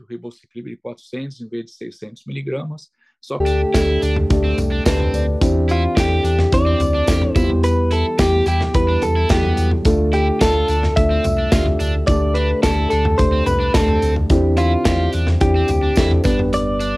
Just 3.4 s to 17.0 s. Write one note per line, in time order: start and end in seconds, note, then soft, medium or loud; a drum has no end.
3.40 3.65 D2 loud
3.40 3.98 D3 medium
3.40 3.68 A3 medium
3.40 3.68 D4 medium
3.40 3.68 G4 medium
3.40 5.10 G4 medium
3.40 3.68 A4 medium
3.46 3.60 D4 medium
3.46 closed hi-hat medium
3.46 tambourine soft
3.74 3.97 D2 loud
3.74 4.24 A3 medium
3.74 4.24 D4 medium
3.74 4.01 E4 medium
3.74 4.24 G4 medium
3.74 4.24 A4 medium
3.74 kick medium
3.74 snare medium
3.74 closed hi-hat medium
3.74 tambourine medium
4.02 4.25 D2 loud
4.02 4.15 D4 medium
4.02 closed hi-hat medium
4.02 tambourine soft
4.16 floor tom medium
4.30 4.53 D2 loud
4.30 4.80 A3 medium
4.30 4.80 D4 medium
4.30 4.80 G4 medium
4.30 4.80 A4 medium
4.30 kick loud
4.30 closed hi-hat medium
4.30 tambourine soft
4.44 4.57 C4 medium
4.58 4.81 C2 medium
4.58 closed hi-hat medium
4.58 floor tom soft
4.58 tambourine soft
4.72 4.85 D4 medium
4.85 5.09 D2 loud
4.85 5.35 A3 medium
4.85 5.25 C4 medium
4.85 5.35 D4 medium
4.85 5.36 G4 medium
4.85 5.35 B4 medium
4.85 5.12 A5 medium
4.85 kick medium
4.85 snare loud
4.85 closed hi-hat medium
4.85 tambourine medium
5.00 floor tom medium
5.13 5.36 D2 loud
5.13 5.40 D5 medium
5.13 closed hi-hat medium
5.13 tambourine soft
5.41 5.87 E2 medium
5.41 6.20 E3 medium
5.41 5.91 C4 loud
5.41 5.91 D4 medium
5.41 5.91 E4 medium
5.41 5.91 G4 loud
5.41 kick loud
5.41 closed hi-hat loud
5.41 tambourine soft
5.69 5.82 E4 medium
5.69 5.99 F4 medium
5.69 closed hi-hat medium
5.69 tambourine soft
5.96 6.20 E2 loud
5.96 6.46 C4 medium
5.96 6.46 D4 medium
5.96 6.46 E4 medium
5.96 6.23 G4 medium
5.96 6.55 G4 medium
5.96 6.46 A4 medium
5.96 kick loud
5.96 snare medium
5.96 closed hi-hat medium
5.96 tambourine medium
6.24 6.47 E2 medium
6.24 6.38 D4 medium
6.24 closed hi-hat medium
6.24 tambourine soft
6.39 snare soft
6.39 floor tom medium
6.52 6.75 E2 loud
6.52 7.02 C4 medium
6.52 7.02 D4 medium
6.52 7.02 E4 medium
6.52 7.02 G4 medium
6.52 7.33 D5 loud
6.52 kick loud
6.52 closed hi-hat medium
6.52 tambourine soft
6.66 6.79 C4 medium
6.79 7.02 D2 medium
6.79 closed hi-hat medium
6.79 floor tom medium
6.79 tambourine soft
6.94 7.07 D4 medium
7.07 7.31 E2 loud
7.07 7.35 C4 medium
7.07 7.36 D4 medium
7.07 7.34 E4 medium
7.07 7.21 G4 medium
7.07 7.36 A4 medium
7.07 kick loud
7.07 snare medium
7.07 closed hi-hat medium
7.07 tambourine medium
7.22 floor tom medium
7.33 8.04 E2 medium
7.33 8.15 E3 medium
7.33 8.10 G3 medium
7.33 8.10 B3 medium
7.33 8.10 E4 medium
7.33 7.49 E4 medium
7.33 7.42 F4 medium
7.33 7.64 C5 loud
7.33 kick loud
7.33 closed hi-hat medium
7.33 tambourine soft
7.42 8.13 G4 medium
7.50 floor tom soft
7.64 7.92 B4 loud
7.64 closed hi-hat medium
7.64 tambourine soft
7.91 8.05 E4 medium
7.91 8.18 A4 medium
7.91 closed hi-hat medium
8.18 8.42 E2 medium
8.18 8.68 G3 medium
8.18 8.69 B3 medium
8.18 8.68 E4 medium
8.18 8.68 G4 medium
8.18 8.45 G4 medium
8.18 8.47 G4 medium
8.18 kick loud
8.18 snare loud
8.18 closed hi-hat medium
8.18 tambourine medium
8.46 8.69 E2 loud
8.46 8.60 E4 medium
8.46 8.76 G4 medium
8.46 closed hi-hat medium
8.46 tambourine soft
8.61 snare soft
8.61 floor tom medium
8.74 8.97 E2 loud
8.74 9.24 G3 medium
8.74 9.24 B3 medium
8.74 9.24 E4 medium
8.74 9.24 G4 medium
8.74 9.03 B4 medium
8.74 kick loud
8.74 closed hi-hat medium
8.88 9.02 D4 medium
9.02 9.25 E2 medium
9.02 9.31 A4 medium
9.02 closed hi-hat medium
9.02 floor tom medium
9.02 tambourine soft
9.16 9.29 E4 medium
9.29 9.53 E2 loud
9.29 9.37 F#3 soft
9.29 9.69 B3 medium
9.29 9.80 B3 soft
9.29 9.80 E4 medium
9.29 9.69 G4 medium
9.29 9.80 A4 medium
9.29 kick loud
9.29 snare loud
9.29 closed hi-hat medium
9.29 tambourine medium
9.37 9.83 G3 medium
9.43 floor tom medium
9.57 9.81 E2 medium
9.57 closed hi-hat medium
9.57 tambourine soft
9.71 floor tom medium
9.85 10.31 D2 loud
9.85 10.65 D3 medium
9.85 10.35 A3 loud
9.85 10.35 D4 medium
9.85 10.35 F4 medium
9.85 10.35 A4 loud
9.85 kick loud
9.85 closed hi-hat medium
9.85 tambourine soft
10.13 10.26 E4 medium
10.13 10.42 G4 medium
10.13 closed hi-hat medium
10.41 10.64 D2 medium
10.41 10.91 A3 medium
10.41 10.91 D4 medium
10.41 10.67 F4 medium
10.41 10.91 F4 medium
10.41 10.91 A4 medium
10.41 10.93 A4 medium
10.41 kick loud
10.41 snare loud
10.41 closed hi-hat medium
10.41 tambourine medium
10.68 10.92 D2 loud
10.68 10.82 D4 medium
10.68 closed hi-hat medium
10.68 tambourine soft
10.83 snare soft
10.83 floor tom medium
10.96 11.20 D2 loud
10.96 11.46 A3 medium
10.96 11.47 D4 medium
10.96 11.47 F4 medium
10.96 11.47 A4 medium
10.96 12.07 E5 loud
10.96 kick loud
10.96 closed hi-hat medium
11.11 11.24 C4 medium
11.24 11.47 C2 medium
11.24 closed hi-hat medium
11.24 floor tom medium
11.24 tambourine medium
11.38 11.52 D4 medium
11.52 11.75 D2 medium
11.52 12.02 A3 medium
11.52 12.02 D4 medium
11.52 11.65 F4 medium
11.52 12.02 F4 medium
11.52 12.02 G4 medium
11.52 kick loud
11.52 snare loud
11.52 closed hi-hat medium
11.52 tambourine medium
11.66 floor tom medium
11.80 12.03 D2 medium
11.80 11.93 D4 medium
11.80 closed hi-hat medium
11.80 tambourine soft
12.07 12.54 D2 loud
12.07 12.87 D3 medium
12.07 12.58 A3 medium
12.07 12.58 D4 medium
12.07 12.58 G4 medium
12.07 12.58 A4 medium
12.07 12.36 D5 loud
12.07 kick loud
12.07 closed hi-hat medium
12.07 tambourine soft
12.34 12.49 D4 medium
12.34 12.61 B4 medium
12.34 closed hi-hat medium
12.63 12.86 D2 loud
12.63 13.13 A3 medium
12.63 13.13 D4 medium
12.63 12.90 E4 medium
12.63 13.14 G4 medium
12.63 12.89 A4 medium
12.63 13.13 A4 medium
12.63 kick medium
12.63 snare loud
12.63 closed hi-hat medium
12.63 tambourine medium
12.90 13.15 D2 loud
12.90 13.04 D4 medium
12.90 13.19 A4 medium
12.90 closed hi-hat medium
12.90 tambourine soft
13.05 floor tom medium
13.18 13.42 D2 loud
13.18 13.68 A3 medium
13.18 13.68 D4 medium
13.18 13.68 G4 medium
13.18 13.69 A4 medium
13.18 13.46 C5 medium
13.18 kick loud
13.18 closed hi-hat loud
13.18 tambourine soft
13.32 13.46 C4 medium
13.46 13.70 C2 medium
13.46 13.75 B4 medium
13.46 closed hi-hat medium
13.46 floor tom medium
13.46 tambourine medium
13.60 13.74 D4 medium
13.74 13.98 D2 loud
13.74 14.24 A3 medium
13.74 14.14 C4 medium
13.74 14.25 D4 medium
13.74 14.25 G4 medium
13.74 14.13 A4 medium
13.74 14.25 A4 medium
13.74 kick loud
13.74 snare loud
13.74 closed hi-hat medium
13.74 tambourine medium
13.88 floor tom medium
14.02 14.25 D2 loud
14.02 closed hi-hat medium
14.02 tambourine soft
14.16 floor tom medium
14.30 14.76 E2 loud
14.30 15.10 D3 medium
14.30 14.80 C4 loud
14.30 14.80 D4 medium
14.30 14.80 E4 medium
14.30 14.80 G4 loud
14.30 kick loud
14.30 closed hi-hat medium
14.30 tambourine soft
14.57 14.71 E4 medium
14.57 15.10 F4 loud
14.57 closed hi-hat medium
14.57 tambourine soft
14.85 15.08 E2 medium
14.85 15.35 C4 medium
14.85 15.35 D4 medium
14.85 15.35 E4 medium
14.85 15.35 G4 medium
14.85 15.12 G4 medium
14.85 kick loud
14.85 snare loud
14.85 closed hi-hat medium
14.85 tambourine medium
15.12 15.37 E2 medium
15.12 15.27 D4 medium
15.12 closed hi-hat medium
15.12 tambourine soft
15.27 snare soft
15.27 floor tom medium
15.40 15.64 E2 loud
15.40 15.91 C4 medium
15.40 15.91 D4 medium
15.40 15.91 E4 medium
15.40 15.91 G4 medium
15.40 16.21 G4 loud
15.40 kick loud
15.40 closed hi-hat medium
15.40 tambourine soft
15.56 15.69 C4 medium
15.68 15.92 D2 medium
15.68 closed hi-hat medium
15.68 floor tom medium
15.68 tambourine soft
15.83 15.96 D4 medium
15.96 16.20 E2 medium
15.96 16.25 C4 medium
15.96 16.23 D4 medium
15.96 16.25 E4 medium
15.96 16.10 E4 medium
15.96 16.25 A4 medium
15.96 kick loud
15.96 snare medium
15.96 closed hi-hat medium
15.96 tambourine medium
16.11 floor tom medium
16.24 16.93 G1 loud
16.24 16.97 G2 medium
16.24 16.97 B3 medium
16.24 16.97 D4 medium
16.24 16.38 D4 medium
16.24 16.97 G4 medium
16.24 16.97 B4 medium
16.24 kick loud
16.24 closed hi-hat medium
16.24 tambourine soft
16.39 floor tom medium
16.53 16.97 D5 loud
16.53 closed hi-hat loud
16.53 tambourine soft
16.80 16.94 D4 medium
16.80 closed hi-hat medium
16.80 tambourine soft